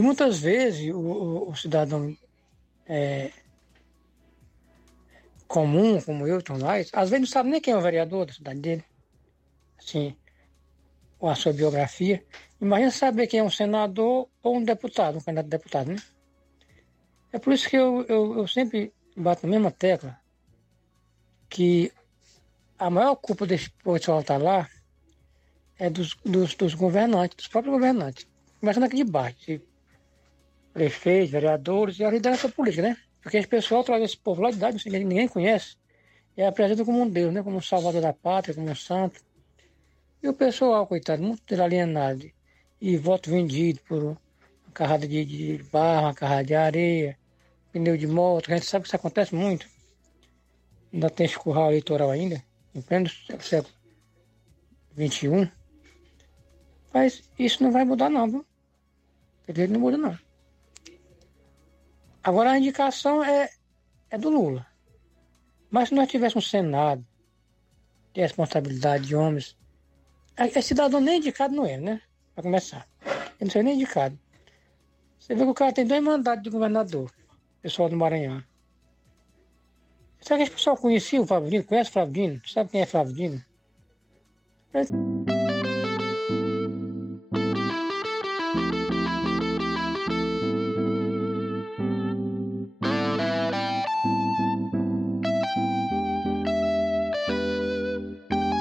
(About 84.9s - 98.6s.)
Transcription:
X:1
M:4/4
L:1/16
Q:"Swing 16ths" 1/4=88
K:Am
V:1 name="Electric slide guitar"
z2 e d c A A4 z4 A G | E G A G E G A G E G A G E G A2- | A8- A2 z4 [Ad]2 | [Be]2 [dg]2 a4 z4 e g3- |
g3 e4 d B4 z2 g ^g |]
V:2 name="Reed electric piano"
[A,,G,B,CE]2 [A,,G,B,CG]4- [A,,G,B,CG] z [A,,G,B,CE]4- [A,,G,B,CE] z [A,,G,B,CE]2 | z4 z [D,,F,A,CE]2 [D,,F,A,CE]2 [D,,F,A,CE]4 z [D,,F,A,CE]2 | [A,,G,B,CE]2 [A,,G,B,CE]4- [A,,G,B,CE] z [A,,G,B,CG]4- [A,,G,B,CG] z [A,,G,B,CE]2- | [A,,G,B,CE]4 z [A,,G,B,CE]2 [A,,G,B,CE]2 [A,,G,B,CE]4 z [A,,G,B,CE]2 |
[E,,^G,B,D=G]2 [E,,^G,B,D=G]4- [E,,^G,B,D=G] z [E,,^G,B,D=G]4- [E,,^G,B,D=G] z [E,,^G,B,D=G]2 |]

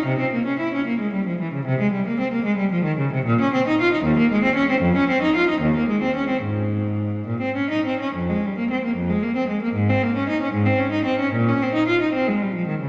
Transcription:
X:1
M:6/8
L:1/16
Q:3/8=75
K:Cphr
V:1 name="Cello"
C, C B, D =E D B, A, G, F, =E, D, | [K:Ab] C, A, G, B, C B, A, G, F, E, D, C, | B,, D C E F E E,, B, A, C D C | F,, D C E F E E,, B, A, C D C |
A,,6 B,, C D E C D | [K:Fm] F,, A, G, B, C B, F,, A, B, C A, B, | A,, C B, D E D A,, C D E C D | B,, D C E F E C A, G, F, E, D, |]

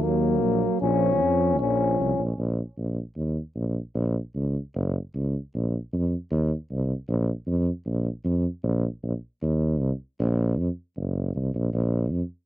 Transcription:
X:1
M:2/4
L:1/8
Q:"Swing 16ths" 1/4=154
K:Bbm
V:1 name="Euphonium"
B,4 | D4 | D3 z | z4 |
z4 | z4 | z4 | z4 |
z4 | z4 | z4 | z4 |
z4 | z4 | z4 | z4 |]
V:2 name="Euphonium" clef=bass
G,4 | F,4 | F,3 z | z4 |
z4 | z4 | z4 | z4 |
z4 | z4 | z4 | z4 |
z4 | z4 | z4 | z4 |]
V:3 name="Tuba" clef=bass
E,,2 B,,,2 | B,,,2 F,,2 | B,,,2 C,, B,,, | B,,,2 B,,,2 |
E,,2 B,,,2 | B,,,2 D,,2 | G,,,2 D,,2 | B,,,2 F,,2 |
E,,2 C,,2 | B,,,2 F,,2 | B,,,2 F,,2 | B,,,2 B,,, z |
E,,2 C,, z | B,,,2 F,, z | G,,,2 C,, B,,, | B,,,2 F,, z |]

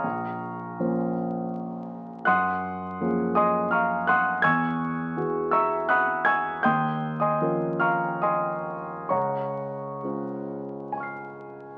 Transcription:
X:1
M:3/4
L:1/16
Q:1/4=80
K:Db
V:1 name="Grand piano"
[fbd'f']6 z6 | [gc'e'g']6 [eac'e']2 [fbd'f']2 [gc'e'g']2 | [^gd'=e'^g']6 [=ebd'e']2 [^f=b_e'^f']2 [gd'=e'g']2 | [=gc'e'=g']3 [eac'e']3 [fbd'f']2 [eac'e']4 |
[dgbd']8 [ad'f'c'']4 |]
V:2 name="Grand piano"
B,,,4 [F,B,Dc]8 | G,,4 [F,B,DA]8 | =E,,4 [=E,=B,^F^G]8 | E,,4 [F,DFB]8 |
D,,4 [A,DFc]8 |]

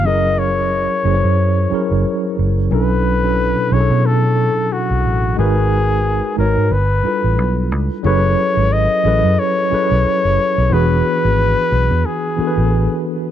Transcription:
X:1
M:4/4
L:1/16
Q:"Swing 16ths" 1/4=90
K:Bmix
V:1 name="Flugelhorn"
d2 c12 z2 | B6 c2 A4 F4 | G6 ^A2 B6 z2 | c4 d4 c8 |
B8 G6 z2 |]
V:2 name="Tine electric piano"
[F,CEG^A]4- [F,CEGA] z [F,CEG^Bc]3 z [F,CEGA]4- [F,CEGA] z | [B,,F,C=DEA]2 z [B,,F,CDEA]2 z [B,,F,CDEGA]6 z4 | [G,DF^AB]4- [G,DFAB] z [G,DFAc]2 z2 [=G,=DE=F=AB]4- [G,DEFAB] z | [F,CEGAB]4- [F,CEGAB] z [F,CEGAB]3 z [F,CEGAB]4- [F,CEGAB] z |
[E,B,=DFG]6 z4 [E,B,DFAB]4- [E,B,DFAB] z |]
V:3 name="Fingered electric bass" clef=bass
F,,,4- F,,, z F,,, F,,3 z F,,, z2 F,,,2 | B,,,4- B,,, z B,,, B,,4 z2 B,,, A,,,2 | G,,,4- G,,, z G,,, G,, =G,,,2 z A,,, B,,,2 C,, z | F,,,2 z G,,,2 z A,,, F,, z3 B,,, z F,,, z B,,, |
E,,,2 z G,,,2 z B,,, E,, z3 A,,,2 z3 |]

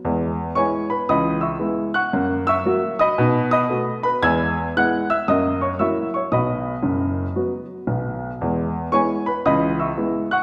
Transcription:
X:1
M:4/4
L:1/8
Q:"Swing" 1/4=115
K:E
V:1 name="Upright piano"
z2 [cgc'] [Bb] [dbd'] [ec'e']2 [fc'f']- | [fc'f'] [ec'e']2 [dbd']2 [dbd']2 [Bb] | [ge'g']2 [ff'] [ee'] [dd'] [cc'] [ec'e'] [cc'] | [dbd']6 z2 |
z2 [cgc'] [Bb] [dbd'] [ec'e']2 [fc'f'] |]
V:2 name="Upright piano" clef=bass
[E,,G,]2 [G,B,E]2 [C,,E,]2 [G,B,E]2 | [F,,^A,]2 [F,A,F]2 [B,,D]2 [=A,B,F]2 | [E,,G,]2 [G,B,E]2 [F,,^A,]2 [F,A,E]2 | [B,,,B,,]2 [F,,,F,,]2 [F,B,F]2 [B,,,B,,]2 |
[E,,G,]2 [G,B,E]2 [C,,E,]2 [G,B,E]2 |]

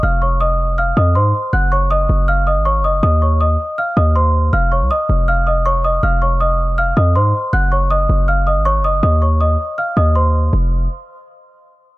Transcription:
X:1
M:4/4
L:1/16
Q:1/4=160
K:Fphr
V:1 name="Celesta"
[ff']2 [dd']2 [ee']4 [ff']2 [ee']2 [cc']4 | [gg']2 [dd']2 [ee']4 [ff']2 [ee']2 [dd']2 [ee']2 | [ee']2 [dd']2 [ee']4 [ff']2 [ee']2 [cc']4 | [ff']2 [dd']2 [ee']4 [ff']2 [ee']2 [dd']2 [ee']2 |
[ff']2 [dd']2 [ee']4 [ff']2 [ee']2 [cc']4 | [gg']2 [dd']2 [ee']4 [ff']2 [ee']2 [dd']2 [ee']2 | [ee']2 [dd']2 [ee']4 [ff']2 [ee']2 [cc']4 | z16 |]
V:2 name="808-style bass" clef=bass
F,,,8- F,,,2 F,,2 A,,2 z2 | G,,,6 G,,,4- G,,, A,,,2- A,,,/2 G,,,2- G,,,/2 | E,,6 z4 E,,6 | F,,,3 C,, z2 F,,,8- F,,,2 |
F,,,8- F,,,2 F,,2 A,,2 z2 | G,,,6 G,,,4- G,,, A,,,2- A,,,/2 G,,,2- G,,,/2 | E,,6 z4 E,,6 | F,,,4 z12 |]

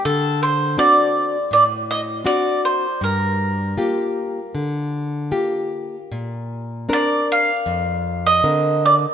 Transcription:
X:1
M:4/4
L:1/16
Q:1/4=78
K:Gm
V:1 name="Mandolin"
A2 c2 d4 d2 e2 d2 c2 | B12 z4 | [K:Bb] z4 d2 f4- f e3 d2 |]
V:2 name="Nylon-string guitar"
D,4 [CD^F]4 A,,4 [CDF]4 | G,,4 [B,FG]4 D,4 [B,FG]4 | [K:Bb] B,,4 [CDB]4 F,,4 [D,CB]4 |]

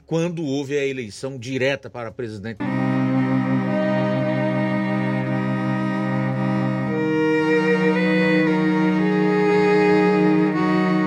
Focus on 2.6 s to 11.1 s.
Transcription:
X:1
M:4/4
L:1/8
Q:1/4=56
K:Cm
V:1 name="Cello"
C2 E3 z3 | [K:Ebm] B2 c B A3 G |]
V:2 name="Cello"
E E2 E2 E2 E | [K:Ebm] z E2 E2 E2 E |]
V:3 name="Cello" clef=bass
G, G,2 G,2 G,2 G, | [K:Ebm] z G,2 G,2 G,2 G, |]
V:4 name="Cello" clef=bass
C,2 C,2 C,2 C,2 | [K:Ebm] E,2 E,2 E,2 E,2 |]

